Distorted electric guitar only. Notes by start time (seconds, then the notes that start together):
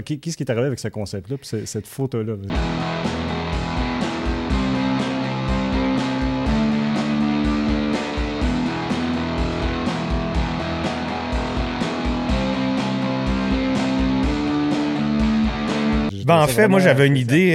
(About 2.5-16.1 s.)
2.53 E2 B2 E3
2.78 B2 E3
3.03 E2 B2 E3
3.28 B2 E3
3.77 B2 E3
4.00 E2 B2 E3
4.49 C3 G3 C4
4.73 G3 C4
4.98 C3 G3 C4
5.22 G3 C4
5.72 G3 C4
5.96 C3 G3 C4
6.46 D3 A3 D4
6.70 A3 D4
6.95 D3 A3 D4
7.20 A3 D4
7.67 A3 D4
7.92 D3 A3 D4
8.41 E2 B2 E3
8.65 B2 E3
8.89 E2 B2 E3
9.13 B2 E3
9.61 B2 E3
9.86 E2 B2 E3
10.34 E2 B2 E3
10.59 B2 E3
10.84 E2 B2 E3
11.09 B2 E3
11.57 B2 E3
11.81 E2 B2 E3
12.29 C3 G3 C4
12.55 G3 C4
12.79 C3 G3 C4
13.03 G3 C4
13.51 G3 C4
13.76 C3 G3 C4
14.24 D3 A3 D4
14.47 A3 D4
14.72 D3 A3 D4
14.96 A3 D4
15.45 A3 D4
15.68 D3 A3 D4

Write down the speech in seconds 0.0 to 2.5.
Qu'est-ce qui est arrivé avec ce concept-là, cette photo-là?